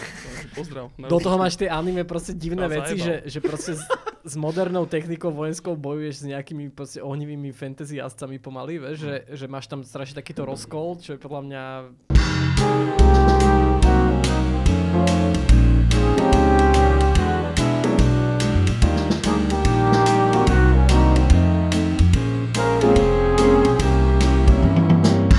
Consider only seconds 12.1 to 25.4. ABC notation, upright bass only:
X:1
M:4/4
L:1/8
Q:"Swing" 1/4=145
K:Fm
V:1 name="Upright bass" clef=bass
F,,2 C,2 C,,4 | C,,4 F,,3 C,, | B,,,3 z D,,4 | =E,,2 =B,,2 =B,,,2- (3B,,, ^F,, _B,, |
E,,2 =D,,2 B,,,4 | C,,4 F,,3 F,, | B,,,4 F,,,3 =B,,, | C,,4 G,,4 |]